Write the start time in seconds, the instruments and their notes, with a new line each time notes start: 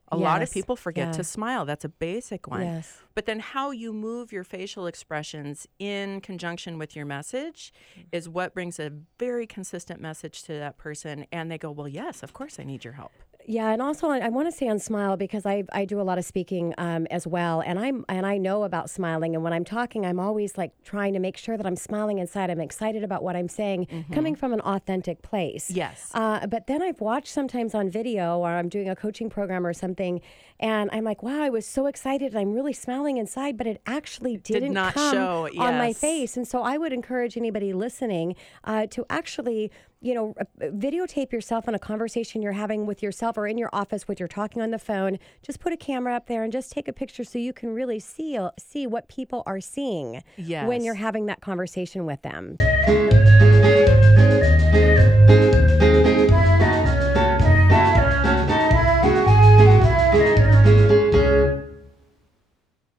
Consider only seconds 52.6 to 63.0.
Already playing: fingered electric bass C#2, ney D#5
52.83 nylon-string guitar G#3, ney E5, snare
52.88 nylon-string guitar C#4 E4 G#4
53.08 fingered electric bass G#1, ney C#5, kick
53.25 snare
53.39 nylon-string guitar G#3 C#4 E4 G#4, snare
53.51 snare
53.60 nylon-string guitar G#3 C#4 E4 G#4, ney C#5, snare
53.75 snare
53.84 fingered electric bass G#1, ney C5, kick
54.02 snare
54.15 nylon-string guitar G#3 C4 D#4 G#4, ney C#5, snare
54.30 snare
54.41 fingered electric bass D#2, ney D#5, snare
54.58 snare
54.64 ney D#5
54.72 nylon-string guitar G#3 C4 D#4 G#4, snare
54.80 ney D#5
54.97 fingered electric bass G#1, ney C5, kick, snare
55.28 nylon-string guitar G#3 C4 D#4 G#4, snare
55.41 snare
55.53 fingered electric bass D#2, kick
55.67 snare
55.80 nylon-string guitar G#3 C4 D#4 G#4, snare
55.93 snare
56.04 nylon-string guitar G#3 C4 D#4 G#4, snare
56.17 snare
56.29 fingered electric bass F#1, accordion E4, ney E5, kick
56.44 snare
56.60 nylon-string guitar A3 C#4 F#4 A4, accordion D#4, ney D#5, snare
56.72 snare
56.84 fingered electric bass C#2, accordion C#4, ney C#5, snare
57.00 snare
57.14 nylon-string guitar A3 C#4 F#4 A4, snare
57.40 fingered electric bass F#1, accordion D#4, ney E5, kick, snare
57.45 ney D#5
57.70 nylon-string guitar A3 C#4 F#4 A4, accordion E4, ney E5, snare
57.84 snare
57.95 fingered electric bass C#2, accordion C#4, ney C#5, kick
58.10 snare
58.24 nylon-string guitar A3 C#4 F#4 A4, accordion C#4, ney C#5, snare
58.36 snare
58.47 nylon-string guitar A3 C#4 F#4 A4, accordion D#4, ney D#5, snare
58.59 snare
58.70 fingered electric bass C#2, accordion E4, ney E5, kick
58.87 snare
59.02 nylon-string guitar G#3 C#4 E4 G#4, accordion F#4, ney F#5, snare
59.15 snare
59.26 fingered electric bass G#1, accordion G#4, ney G#5, snare
59.42 snare
59.58 nylon-string guitar G#3 C#4 E4 G#4, snare
59.66 accordion F#4, ney F#5, snare
59.81 fingered electric bass C#2, accordion E4, ney E5, kick, snare
59.98 snare
60.12 nylon-string guitar G#3 C#4 E4 G#4, snare
60.20 accordion D#4, ney D#5
60.25 snare
60.36 fingered electric bass G#1, accordion C#4, ney C#5, kick
60.45 accordion D#4, ney D#5
60.51 accordion C#4, ney C#5, snare
60.64 nylon-string guitar G#3 C#4 E4 G#4, snare
60.77 snare
60.89 nylon-string guitar G#3 C#4 E4 G#4
61.12 fingered electric bass C#2, nylon-string guitar G#3 C#4 E4 G#4, accordion C#4, ney C#5, kick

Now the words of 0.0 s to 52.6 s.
A lot of people forget Yeah. to smile. That's a basic one. Yes. But then how you move your facial expressions in conjunction with your message is what brings a very consistent message to that person. And they go, Well, yes, of course I need your help. Yeah, and also I, I want to say on smile because I I do a lot of speaking um, as well, and I'm and I know about smiling. And when I'm talking, I'm always like trying to make sure that I'm smiling inside. I'm excited about what I'm saying, coming from an authentic place. Yes. Uh, but then I've watched sometimes on video or I'm doing a coaching program or something, and I'm like, wow, I was so excited. and I'm really smiling inside, but it actually didn't not come show, on my face. And so I would encourage anybody listening uh, to actually, you know, uh, videotape yourself in a conversation you're having with yourself or in your office when you're talking on the phone. Just put a camera up there and just take a picture so you can really see uh, see what people are seeing when you're having that conversation with them.